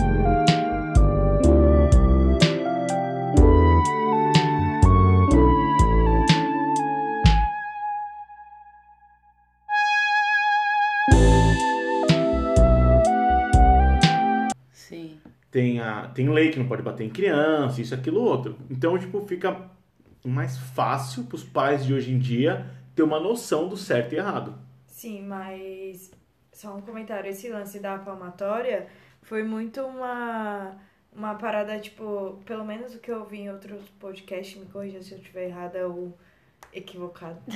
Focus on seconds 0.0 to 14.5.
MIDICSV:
0, 0, Header, 1, 6, 480
1, 0, Start_track
1, 0, Tempo, 967742
1, 1672, Time_signature, 4, 2, 24, 8
1, 7204, End_track
2, 0, Start_track
2, 0, Title_t, "Soft synth lead"
2, 0, Program_c, 0, 80
2, 0, Note_on_c, 0, 79, 101
2, 124, Note_on_c, 0, 77, 89
2, 131, Note_off_c, 0, 79, 0
2, 481, Note_on_c, 0, 74, 88
2, 488, Note_off_c, 0, 77, 0
2, 1437, Note_off_c, 0, 74, 0
2, 1685, Note_on_c, 0, 83, 103
2, 2045, Note_on_c, 0, 81, 99
2, 2053, Note_off_c, 0, 83, 0
2, 2407, Note_on_c, 0, 85, 103
2, 2414, Note_off_c, 0, 81, 0
2, 2647, Note_on_c, 0, 83, 113
2, 2654, Note_off_c, 0, 85, 0
2, 3007, Note_on_c, 0, 81, 104
2, 3014, Note_off_c, 0, 83, 0
2, 3369, Note_on_c, 0, 80, 97
2, 3377, Note_off_c, 0, 81, 0
2, 4321, Note_off_c, 0, 80, 0
2, 4802, Note_on_c, 0, 80, 127
2, 5522, Note_on_c, 0, 81, 125
2, 5530, Note_off_c, 0, 80, 0
2, 5967, Note_on_c, 0, 75, 73
2, 5975, Note_off_c, 0, 81, 0
2, 6002, Note_on_c, 0, 76, 108
2, 6010, Note_off_c, 0, 75, 0
2, 6481, Note_on_c, 0, 78, 118
2, 6489, Note_off_c, 0, 76, 0
2, 6842, Note_on_c, 0, 79, 119
2, 6849, Note_off_c, 0, 78, 0
2, 7204, Note_off_c, 0, 79, 0
2, 7204, End_track
3, 0, Start_track
3, 0, Title_t, "FM electric piano"
3, 0, Program_c, 1, 5
3, 0, Control_c, 1, 64, 127
3, 0, Note_on_c, 1, 58, 65
3, 0, Note_on_c, 1, 63, 62
3, 0, Note_on_c, 1, 67, 58
3, 0, Note_on_c, 1, 68, 71
3, 685, Note_off_c, 1, 58, 0
3, 692, Note_off_c, 1, 63, 0
3, 696, Note_on_c, 1, 60, 66
3, 699, Note_off_c, 1, 67, 0
3, 706, Note_off_c, 1, 68, 0
3, 711, Note_on_c, 1, 64, 59
3, 720, Control_c, 1, 64, 0
3, 724, Note_on_c, 1, 65, 61
3, 737, Note_on_c, 1, 67, 73
3, 814, Control_c, 1, 64, 127
3, 1197, Note_on_c, 1, 74, 76
3, 1306, Note_off_c, 1, 74, 0
3, 1318, Note_on_c, 1, 77, 72
3, 1427, Note_off_c, 1, 77, 0
3, 1438, Note_on_c, 1, 79, 72
3, 1645, Note_off_c, 1, 60, 0
3, 1652, Note_off_c, 1, 64, 0
3, 1656, Note_on_c, 1, 62, 66
3, 1659, Note_off_c, 1, 65, 0
3, 1659, Note_off_c, 1, 79, 0
3, 1666, Note_off_c, 1, 67, 0
3, 1670, Note_on_c, 1, 66, 64
3, 1678, Control_c, 1, 64, 0
3, 1684, Note_on_c, 1, 67, 57
3, 1698, Note_on_c, 1, 69, 73
3, 1768, Control_c, 1, 64, 127
3, 2605, Note_off_c, 1, 62, 0
3, 2612, Note_off_c, 1, 66, 0
3, 2618, Note_on_c, 1, 61, 71
3, 2619, Note_off_c, 1, 67, 0
3, 2626, Note_off_c, 1, 69, 0
3, 2631, Note_on_c, 1, 62, 61
3, 2638, Control_c, 1, 64, 0
3, 2644, Note_on_c, 1, 64, 64
3, 2659, Note_on_c, 1, 69, 73
3, 2733, Control_c, 1, 64, 127
3, 3566, Note_off_c, 1, 61, 0
3, 3572, Note_off_c, 1, 62, 0
3, 3579, Note_off_c, 1, 64, 0
3, 3587, Note_off_c, 1, 69, 0
3, 3599, Control_c, 1, 64, 0
3, 5495, Note_on_c, 1, 60, 68
3, 5509, Note_on_c, 1, 64, 60
3, 5523, Note_on_c, 1, 67, 63
3, 5536, Note_on_c, 1, 71, 74
3, 5606, Control_c, 1, 64, 127
3, 7204, Note_off_c, 1, 60, 0
3, 7204, Note_off_c, 1, 64, 0
3, 7204, Note_off_c, 1, 67, 0
3, 7204, Note_off_c, 1, 71, 0
3, 7204, End_track
4, 0, Start_track
4, 0, Title_t, "Analog synth pad"
4, 0, Program_c, 2, 89
4, 0, Note_on_c, 2, 51, 85
4, 0, Note_on_c, 2, 56, 76
4, 0, Note_on_c, 2, 58, 76
4, 0, Note_on_c, 2, 79, 95
4, 703, Note_off_c, 2, 51, 0
4, 703, Note_off_c, 2, 56, 0
4, 703, Note_off_c, 2, 58, 0
4, 703, Note_off_c, 2, 79, 0
4, 714, Note_on_c, 2, 48, 81
4, 715, Note_on_c, 2, 53, 76
4, 715, Note_on_c, 2, 76, 96
4, 1664, Note_off_c, 2, 48, 0
4, 1664, Note_off_c, 2, 53, 0
4, 1664, Note_off_c, 2, 76, 0
4, 1673, Note_on_c, 2, 50, 82
4, 1673, Note_on_c, 2, 57, 77
4, 1673, Note_on_c, 2, 78, 93
4, 2623, Note_off_c, 2, 78, 0
4, 2633, Note_on_c, 2, 64, 90
4, 2634, Note_on_c, 2, 73, 76
4, 3574, Note_off_c, 2, 50, 0
4, 3574, Note_off_c, 2, 57, 0
4, 3583, Note_off_c, 2, 64, 0
4, 3583, Note_off_c, 2, 73, 0
4, 5514, Note_on_c, 2, 57, 80
4, 5514, Note_on_c, 2, 60, 87
4, 5515, Note_on_c, 2, 67, 92
4, 7204, Note_off_c, 2, 57, 0
4, 7204, Note_off_c, 2, 60, 0
4, 7204, Note_off_c, 2, 67, 0
4, 7204, End_track
5, 0, Start_track
5, 0, Title_t, "Analog synth bass"
5, 0, Program_c, 3, 38
5, 0, Note_on_c, 3, 29, 115
5, 164, Note_off_c, 3, 29, 0
5, 353, Note_on_c, 3, 31, 49
5, 400, Note_off_c, 3, 31, 0
5, 472, Note_on_c, 3, 31, 95
5, 678, Note_off_c, 3, 31, 0
5, 712, Note_on_c, 3, 38, 104
5, 918, Note_off_c, 3, 38, 0
5, 953, Note_on_c, 3, 36, 85
5, 1159, Note_off_c, 3, 36, 0
5, 1672, Note_on_c, 3, 40, 111
5, 1878, Note_off_c, 3, 40, 0
5, 2272, Note_on_c, 3, 42, 49
5, 2320, Note_off_c, 3, 42, 0
5, 2392, Note_on_c, 3, 42, 99
5, 2598, Note_off_c, 3, 42, 0
5, 2632, Note_on_c, 3, 35, 108
5, 2735, Note_off_c, 3, 35, 0
5, 2752, Note_on_c, 3, 33, 50
5, 2800, Note_off_c, 3, 33, 0
5, 2872, Note_on_c, 3, 33, 89
5, 3078, Note_off_c, 3, 33, 0
5, 5512, Note_on_c, 3, 33, 113
5, 5718, Note_off_c, 3, 33, 0
5, 6113, Note_on_c, 3, 35, 51
5, 6160, Note_off_c, 3, 35, 0
5, 6232, Note_on_c, 3, 35, 94
5, 6438, Note_off_c, 3, 35, 0
5, 6592, Note_on_c, 3, 36, 47
5, 6640, Note_off_c, 3, 36, 0
5, 6712, Note_on_c, 3, 36, 96
5, 6918, Note_off_c, 3, 36, 0
5, 7204, End_track
6, 0, Start_track
6, 0, Title_t, "Drums"
6, 233, Note_on_c, 9, 42, 58
6, 238, Note_on_c, 9, 38, 105
6, 283, Note_off_c, 9, 42, 0
6, 287, Note_off_c, 9, 38, 0
6, 473, Note_on_c, 9, 36, 85
6, 473, Note_on_c, 9, 42, 68
6, 522, Note_off_c, 9, 36, 0
6, 522, Note_off_c, 9, 42, 0
6, 713, Note_on_c, 9, 42, 70
6, 763, Note_off_c, 9, 42, 0
6, 953, Note_on_c, 9, 36, 93
6, 954, Note_on_c, 9, 42, 77
6, 1003, Note_off_c, 9, 36, 0
6, 1003, Note_off_c, 9, 42, 0
6, 1192, Note_on_c, 9, 42, 63
6, 1201, Note_on_c, 9, 38, 118
6, 1242, Note_off_c, 9, 42, 0
6, 1251, Note_off_c, 9, 38, 0
6, 1432, Note_on_c, 9, 42, 73
6, 1481, Note_off_c, 9, 42, 0
6, 1671, Note_on_c, 9, 42, 68
6, 1672, Note_on_c, 9, 36, 112
6, 1721, Note_off_c, 9, 42, 0
6, 1722, Note_off_c, 9, 36, 0
6, 1911, Note_on_c, 9, 42, 69
6, 1961, Note_off_c, 9, 42, 0
6, 2153, Note_on_c, 9, 42, 61
6, 2158, Note_on_c, 9, 38, 116
6, 2202, Note_off_c, 9, 42, 0
6, 2207, Note_off_c, 9, 38, 0
6, 2393, Note_on_c, 9, 36, 83
6, 2393, Note_on_c, 9, 42, 66
6, 2442, Note_off_c, 9, 36, 0
6, 2443, Note_off_c, 9, 42, 0
6, 2633, Note_on_c, 9, 42, 66
6, 2683, Note_off_c, 9, 42, 0
6, 2872, Note_on_c, 9, 36, 94
6, 2873, Note_on_c, 9, 42, 83
6, 2922, Note_off_c, 9, 36, 0
6, 2922, Note_off_c, 9, 42, 0
6, 3113, Note_on_c, 9, 42, 64
6, 3121, Note_on_c, 9, 38, 113
6, 3162, Note_off_c, 9, 42, 0
6, 3171, Note_off_c, 9, 38, 0
6, 3353, Note_on_c, 9, 42, 77
6, 3402, Note_off_c, 9, 42, 0
6, 3592, Note_on_c, 9, 36, 108
6, 3599, Note_on_c, 9, 38, 90
6, 3642, Note_off_c, 9, 36, 0
6, 3649, Note_off_c, 9, 38, 0
6, 5512, Note_on_c, 9, 36, 114
6, 5513, Note_on_c, 9, 42, 73
6, 5513, Note_on_c, 9, 49, 102
6, 5562, Note_off_c, 9, 36, 0
6, 5563, Note_off_c, 9, 42, 0
6, 5563, Note_off_c, 9, 49, 0
6, 5752, Note_on_c, 9, 42, 70
6, 5802, Note_off_c, 9, 42, 0
6, 5993, Note_on_c, 9, 42, 61
6, 5998, Note_on_c, 9, 38, 119
6, 6042, Note_off_c, 9, 42, 0
6, 6047, Note_off_c, 9, 38, 0
6, 6232, Note_on_c, 9, 36, 80
6, 6232, Note_on_c, 9, 42, 66
6, 6281, Note_off_c, 9, 42, 0
6, 6282, Note_off_c, 9, 36, 0
6, 6472, Note_on_c, 9, 42, 74
6, 6521, Note_off_c, 9, 42, 0
6, 6711, Note_on_c, 9, 42, 85
6, 6712, Note_on_c, 9, 36, 99
6, 6761, Note_off_c, 9, 42, 0
6, 6762, Note_off_c, 9, 36, 0
6, 6951, Note_on_c, 9, 42, 64
6, 6959, Note_on_c, 9, 38, 120
6, 7000, Note_off_c, 9, 42, 0
6, 7009, Note_off_c, 9, 38, 0
6, 7204, End_track
0, 0, End_of_file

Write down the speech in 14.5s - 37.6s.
Sim. Tem, a, tem lei que não pode bater em criança, isso, aquilo, outro. Então, tipo, fica mais fácil pros pais de hoje em dia ter uma noção do certo e errado. Sim, mas só um comentário. Esse lance da palmatória foi muito uma, uma parada, tipo, pelo menos o que eu vi em outros podcasts, me corrija se eu estiver errada ou equivocado,